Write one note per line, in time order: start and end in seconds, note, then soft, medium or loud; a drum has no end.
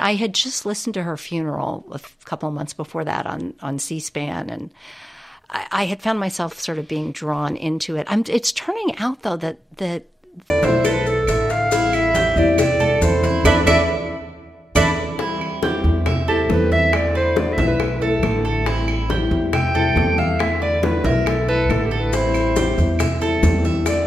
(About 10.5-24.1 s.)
10.50 10.62 D3 medium
10.50 10.64 A3 medium
10.50 10.63 B3 medium
10.50 10.62 E4 medium
10.50 10.63 A4 medium
10.50 10.62 B4 medium
10.50 10.66 D5 loud
10.62 11.24 B1 medium
10.62 10.84 A3 medium
10.62 10.84 B3 medium
10.62 10.84 E4 medium
10.62 10.85 E4 medium
10.62 10.87 C5 loud
10.62 10.84 E5 medium
10.62 cowbell medium
10.62 high conga loud
10.62 maracas soft
10.85 11.05 D4 medium
10.85 11.27 A4 medium
10.85 11.09 B4 medium
10.85 muted steel-string acoustic guitar stroke medium
10.85 cowbell loud
10.85 high conga soft
10.85 claves medium
10.85 maracas medium
11.06 11.50 D4 medium
11.06 11.52 A4 loud
11.06 high conga soft
11.06 maracas soft
11.27 12.30 A1 medium
11.27 11.70 D3 soft
11.27 11.71 A3 soft
11.27 11.71 B3 medium
11.27 11.72 E4 medium
11.27 11.71 E5 medium
11.27 cowbell medium
11.27 high conga soft
11.27 claves medium
11.27 maracas medium
11.50 11.94 A4 medium
11.50 11.96 F5 loud
11.50 cowbell medium
11.50 high conga soft
11.50 maracas soft
11.71 12.58 E3 medium
11.71 12.36 G3 medium
11.71 12.36 C4 medium
11.71 12.14 E4 medium
11.71 12.36 E4 medium
11.71 cowbell loud
11.71 high conga soft
11.71 maracas medium
11.93 12.37 G4 medium
11.93 12.39 E5 loud
11.93 high conga soft
11.93 claves medium
11.93 maracas soft
12.15 12.57 G4 medium
12.15 cowbell medium
12.15 high conga loud
12.15 maracas medium
12.36 12.98 E2 loud
12.36 12.58 G3 medium
12.36 12.58 C4 medium
12.36 12.57 E4 medium
12.36 12.59 F4 medium
12.36 12.59 D5 medium
12.36 high conga soft
12.36 maracas soft
12.58 12.99 G4 medium
12.58 13.04 D5 loud
12.58 12.80 E5 medium
12.58 muted steel-string acoustic guitar stroke medium
12.58 cowbell loud
12.58 high conga soft
12.58 low conga medium
12.58 claves medium
12.58 maracas medium
12.80 13.22 A4 medium
12.80 high conga soft
12.80 low conga medium
12.80 maracas soft
13.01 13.42 E2 medium
13.01 13.44 E3 soft
13.01 13.44 G3 soft
13.01 13.45 C4 medium
13.01 13.44 E4 medium
13.01 13.46 C5 medium
13.01 cowbell medium
13.01 high conga medium
13.01 maracas medium
13.23 13.45 E4 medium
13.23 cowbell medium
13.23 high conga medium
13.23 maracas soft
13.44 13.61 E2 loud
13.44 13.59 B3 loud
13.44 13.59 D4 medium
13.44 13.59 D4 loud
13.44 13.59 E4 loud
13.44 13.59 A4 loud
13.44 13.59 B4 loud
13.44 13.59 D5 medium
13.44 13.59 E5 loud
13.44 13.57 E5 loud
13.44 cowbell loud
13.44 high conga loud
13.44 claves loud
13.44 maracas loud
13.66 13.83 E2 medium
13.66 13.81 B3 medium
13.66 13.81 D4 medium
13.66 13.81 E4 loud
13.66 13.81 E4 medium
13.66 13.81 A4 medium
13.66 13.81 B4 medium
13.66 13.81 D5 medium
13.66 13.81 E5 medium
13.66 13.77 E5 loud
13.66 cowbell loud
13.66 high conga loud
13.66 claves loud
13.66 maracas loud
14.75 14.92 E2 loud
14.75 14.90 B3 medium
14.75 14.89 D4 loud
14.75 14.90 D4 medium
14.75 14.89 E4 loud
14.75 14.90 E4 medium
14.75 14.89 A4 loud
14.75 14.90 B4 medium
14.75 14.90 D5 medium
14.75 14.90 E5 medium
14.75 14.87 E5 medium
14.75 cowbell loud
14.75 high conga loud
14.75 claves loud
14.75 maracas loud
15.18 15.61 E3 medium
15.18 15.62 G3 medium
15.18 15.62 C4 medium
15.18 15.61 E4 medium
15.18 15.62 E4 medium
15.18 high bongo medium
15.18 high conga soft
15.41 high bongo soft
15.41 high conga soft
15.41 claves medium
15.62 15.83 E3 medium
15.62 15.84 G3 medium
15.62 15.84 C4 medium
15.62 15.82 E4 medium
15.62 16.05 G4 medium
15.62 high bongo medium
15.62 high conga loud
15.84 16.45 E2 loud
15.84 16.05 G3 soft
15.84 16.05 C4 soft
15.84 16.05 E4 soft
15.84 high bongo soft
15.84 high conga soft
16.06 16.27 E5 medium
16.06 muted steel-string acoustic guitar stroke medium
16.06 high bongo medium
16.06 high conga soft
16.06 low conga medium
16.06 claves medium
16.28 16.49 G3 soft
16.28 16.49 C4 medium
16.28 16.48 E4 medium
16.28 16.53 G4 medium
16.28 16.70 A4 medium
16.28 high bongo soft
16.28 high conga soft
16.49 17.52 E2 loud
16.49 16.92 E3 medium
16.49 16.92 G3 medium
16.49 16.92 C4 medium
16.49 16.93 E4 medium
16.49 16.72 B4 medium
16.49 high bongo soft
16.49 low bongo medium
16.49 high conga medium
16.71 17.14 E5 medium
16.71 16.97 E5 loud
16.71 high conga medium
16.92 17.35 D3 medium
16.92 17.35 A3 medium
16.92 17.36 B3 medium
16.92 17.36 E4 medium
16.92 17.16 D5 medium
16.92 high bongo medium
16.92 high conga soft
16.92 claves medium
17.15 17.57 B4 medium
17.15 17.40 C5 medium
17.15 high bongo soft
17.15 high conga soft
17.36 17.57 D3 medium
17.36 17.57 A3 medium
17.36 17.58 B3 medium
17.36 17.56 E4 medium
17.36 17.54 D5 medium
17.36 high bongo medium
17.36 high conga medium
17.53 17.66 E5 medium
17.57 18.19 B1 loud
17.57 17.78 A3 soft
17.57 17.79 B3 soft
17.57 17.78 E4 medium
17.57 18.00 E5 medium
17.57 high bongo soft
17.57 high conga loud
17.67 18.27 B4 medium
17.79 muted steel-string acoustic guitar stroke medium
17.79 high bongo medium
17.79 high conga soft
17.79 claves medium
18.00 18.22 A3 soft
18.00 18.22 B3 medium
18.00 18.22 E4 medium
18.00 18.44 A4 medium
18.00 high bongo soft
18.00 high conga soft
18.22 19.25 A1 loud
18.22 18.65 D3 medium
18.22 18.65 A3 medium
18.22 18.66 B3 medium
18.22 18.66 E4 medium
18.22 high bongo soft
18.22 low bongo medium
18.22 claves medium
18.45 18.66 A4 medium
18.45 high conga soft
18.65 19.07 E3 medium
18.65 19.08 G3 medium
18.65 19.09 C4 medium
18.65 19.09 E4 medium
18.65 high bongo medium
18.65 high conga soft
18.88 high bongo soft
18.88 high conga soft
18.88 claves medium
19.08 19.30 E3 medium
19.08 19.30 G3 medium
19.08 19.30 C4 medium
19.08 19.29 E4 medium
19.08 19.52 G4 medium
19.08 high bongo medium
19.08 high conga medium
19.30 19.92 E2 loud
19.30 19.51 G3 soft
19.30 19.52 C4 soft
19.30 19.52 E4 medium
19.30 high bongo soft
19.30 high conga soft
19.52 19.74 E5 medium
19.52 20.20 G5 loud
19.52 muted steel-string acoustic guitar stroke medium
19.52 high bongo medium
19.52 high conga soft
19.52 low conga medium
19.52 claves medium
19.74 19.95 G3 soft
19.74 19.96 C4 medium
19.74 19.95 E4 medium
19.74 20.17 A4 medium
19.74 high bongo soft
19.74 high conga soft
19.74 low conga medium
19.96 20.98 E2 loud
19.96 20.38 E3 medium
19.96 20.39 G3 medium
19.96 20.39 C4 medium
19.96 20.40 E4 medium
19.96 high bongo soft
19.96 low bongo medium
19.96 high conga medium
20.18 20.60 E5 medium
20.18 20.43 F5 medium
20.18 high conga medium
20.39 20.81 D3 medium
20.39 20.82 A3 medium
20.39 20.83 B3 medium
20.39 20.83 E4 medium
20.39 20.62 E5 medium
20.39 high bongo medium
20.39 high conga soft
20.39 claves medium
20.61 21.04 B4 medium
20.61 20.86 D5 loud
20.61 high bongo soft
20.61 high conga soft
20.82 21.04 D3 medium
20.82 21.04 A3 medium
20.82 21.04 B3 medium
20.82 21.03 E4 medium
20.82 21.06 B4 medium
20.82 high bongo medium
20.82 high conga loud
21.04 21.65 B1 loud
21.04 21.26 A3 soft
21.04 21.26 B3 soft
21.04 21.25 E4 medium
21.04 21.29 A#4 loud
21.04 21.47 E5 medium
21.04 high bongo soft
21.04 high conga medium
21.26 21.48 A4 medium
21.26 muted steel-string acoustic guitar stroke medium
21.26 high bongo medium
21.26 high conga soft
21.26 claves medium
21.48 21.69 A3 soft
21.48 21.69 B3 medium
21.48 21.69 E4 medium
21.48 21.90 A4 medium
21.48 21.72 B4 loud
21.48 high bongo soft
21.48 high conga soft
21.69 22.71 A1 loud
21.69 22.12 D3 medium
21.69 22.12 A3 medium
21.69 22.13 B3 medium
21.69 22.13 E4 medium
21.69 21.87 A4 medium
21.69 high bongo soft
21.69 low bongo medium
21.69 high conga soft
21.69 claves medium
21.85 22.01 G4 medium
21.91 22.12 A4 medium
21.91 high conga soft
22.00 22.17 B4 medium
22.12 22.54 E3 medium
22.12 22.55 G3 medium
22.12 22.56 C4 medium
22.12 22.55 E4 medium
22.12 22.56 E4 medium
22.12 23.01 C5 medium
22.12 high bongo medium
22.12 high conga soft
22.12 maracas medium
22.34 high bongo soft
22.34 high conga soft
22.34 claves medium
22.34 maracas soft
22.55 22.77 E3 medium
22.55 22.77 G3 medium
22.55 22.77 C4 medium
22.55 22.76 E4 medium
22.55 22.98 G4 medium
22.55 high bongo medium
22.55 high conga medium
22.55 maracas medium
22.77 23.39 E2 loud
22.77 22.98 G3 soft
22.77 22.99 C4 soft
22.77 22.98 E4 medium
22.77 high bongo soft
22.77 high conga soft
22.77 maracas soft
22.99 23.21 E5 medium
22.99 muted steel-string acoustic guitar stroke medium
22.99 high bongo medium
22.99 high conga soft
22.99 low conga medium
22.99 claves medium
22.99 maracas medium
23.20 23.42 G3 soft
23.20 23.42 C4 soft
23.20 23.41 E4 medium
23.20 23.63 A4 medium
23.20 high bongo soft
23.20 high conga soft
23.20 maracas soft
23.42 24.07 E2 medium
23.42 23.85 E3 medium
23.42 23.85 G3 medium
23.42 23.86 C4 medium
23.42 23.86 E4 medium
23.42 high bongo soft
23.42 low bongo medium
23.42 high conga medium
23.42 maracas medium
23.65 24.07 E5 medium
23.65 high conga medium
23.65 maracas soft
23.85 24.07 D3 medium
23.85 24.07 A3 medium
23.85 24.07 B3 medium
23.85 24.07 E4 medium
23.85 24.07 D5 medium
23.85 high bongo medium
23.85 high conga soft
23.85 claves medium
23.85 maracas medium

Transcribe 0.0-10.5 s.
I had just listened to her funeral a couple of months before that on on C-SPAN, and I, I had found myself sort of being drawn into it. I'm, it's turning out though that that